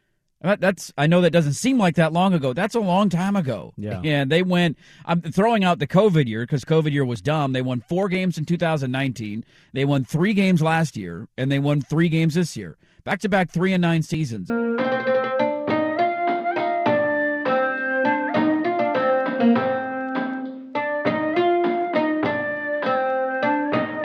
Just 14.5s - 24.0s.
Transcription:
Already playing: A#3 A#4
14.78 C4 C5, riq, darbuka tek, frame drum
14.85 C4
14.92 C4
15.00 C4
15.07 C4, riq
15.15 C4
15.24 C4
15.39 D4, riq
15.67 D#4 D#5, riq, frame drum, darbuka dum
15.97 F4 F5, darbuka ka
16.27 riq, darbuka tek, frame drum
16.43 F5
16.51 G5
16.56 D#4 F5, riq, darbuka tek
16.86 D4 D5, riq, darbuka dum, frame drum
17.45 C4 C5, riq, darbuka tek, frame drum
17.77 riq, darbuka ka
18.05 D4, riq
18.29 F5
18.34 D#4 D#5, riq, darbuka dum, frame drum
18.65 F4 F5, riq, darbuka ka
18.79 D4
18.95 C4 C5, riq, darbuka tek, frame drum
19.02 D5
19.10 C5
19.26 riq, darbuka tek, frame drum
19.40 A#3 A#4
19.53 C4 C5, riq, frame drum, darbuka dum
20.15 riq, darbuka tek, frame drum
20.45 riq
20.74 D4 D5, riq, darbuka ka
21.04 D#4 D#5, riq, darbuka dum, frame drum
21.34 F4 F5, darbuka ka
21.64 riq, darbuka tek, frame drum
21.93 D#4 D#5, riq, darbuka tek, frame drum
22.23 D4 D5, riq, darbuka dum, frame drum
22.82 C4 C5, riq, darbuka tek, frame drum
22.89 D5
22.96 C5
23.12 darbuka ka
23.27 C5
23.43 D4, riq
23.72 D#4 D#5, riq, darbuka dum, frame drum

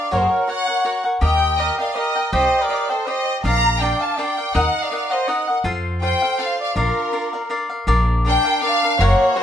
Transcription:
Already playing: D4 A#4 D5 F5
0.11 F#1 F#4 A#4 C#5 F#5
0.18 G#4 C5
0.28 A#4 C#5
0.48 F#4 A#4 C#5 F#5
0.68 A#4 C#5 F#5
0.85 F#4 A#4 C#5 F#5
1.04 A#4 C#5 F#5
1.21 D#2 G4 A#4 D#5 G5
1.58 G4 A#4 D#5 G5
1.78 A#4 D5 D#5 F5 G5
1.95 G4 A#4 D#5 G5
2.16 A#4 D#5 G5
2.32 C2 G4 C5 D#5 G5
2.62 A#4 D5
2.69 G4 C5 D#5 G5
2.89 A4 C5 D#5 G5
3.07 G4 C5 D#5 G5
3.44 A#1 D4 A#4 D5 F5 A#5
3.80 D4 A#4 D5 F5 G5
4.00 F5 A5
4.17 D4 A#4 D5 F5 G5
4.38 A#4 D5 F5
4.54 D#2 D#4 A#4 D#5 F#5
4.83 D5 F5
4.90 D#4 A#4 D#5 F#5
5.10 A#4 C5 D#5 F#5
5.28 D#4 A#4 D#5 F#5
5.47 A#4 D#5 F#5
5.64 F2 F4 A4 C5 F5
6.02 F4 A4 C5 F5 G5
6.22 A4 C5 F5
6.38 F4 A4 C5 F5
6.60 D5 F5
6.75 A#1 D4 F4 A#4 D5 F5
7.12 D4 A#4 D5 F5
7.33 A#4 D5 F5
7.49 D4 A#4 D5 F5
7.69 A#4 D5 F5
7.87 A#1 D4 A#4 D5 F5
8.25 D4 A#4 D5 F5 G5
8.45 A#4 D5 F5
8.62 D4 A#4 D5 F5
8.83 A#4 D5 F5
8.99 F#1 A#3 F#4 A#4 C#5 F#5
9.36 F#3 F#4 A#4 C5 F#5

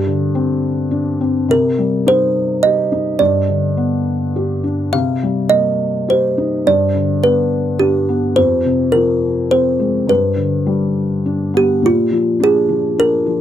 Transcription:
Already playing: G2 G4
0.07 D3
0.35 C4
0.91 D4
1.21 C4
1.48 C3 A#4
1.78 G3
2.06 D#4 C5
2.63 G4 D#5
2.92 D#4
3.19 G2 D5
3.49 D3
3.77 B3
4.36 G4
4.64 D4
4.93 C3 F5
5.23 G3
5.50 A#3 D#5
6.08 G4 C5
6.38 D#4
6.67 G2 D5
6.95 D3
7.23 B3 B4
7.79 D4 G4
8.09 B3
8.36 F2 C5
8.65 C3
8.92 F3 A#4
9.51 C4 C5
9.80 G#3
10.07 G2 B4
10.36 D3
10.66 G3
11.26 D4
11.54 B3 G4
11.82 A#2 F4
12.11 F3
12.40 D4 G#4
12.69 F3
12.98 D4 A#4
13.26 F3

